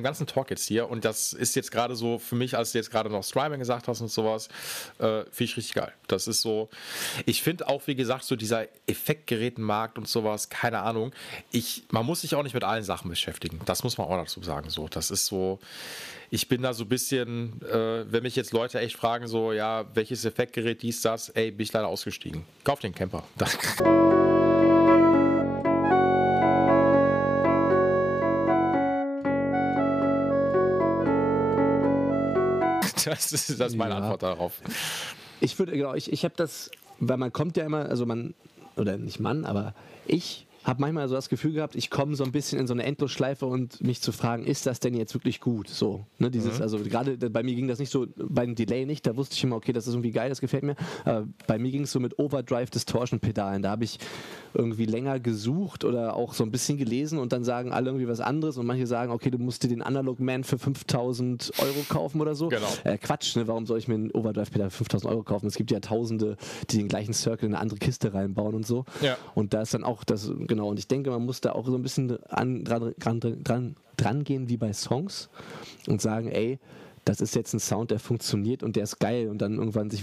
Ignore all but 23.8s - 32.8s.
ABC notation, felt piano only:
X:1
M:7/8
L:1/8
Q:1/4=116
K:F#m
V:1 name="Felt piano"
E F2 E E C2 | E F2 E E C2 | E F2 E E C2 | C2 C C2 F E |
C2 C C2 F E |]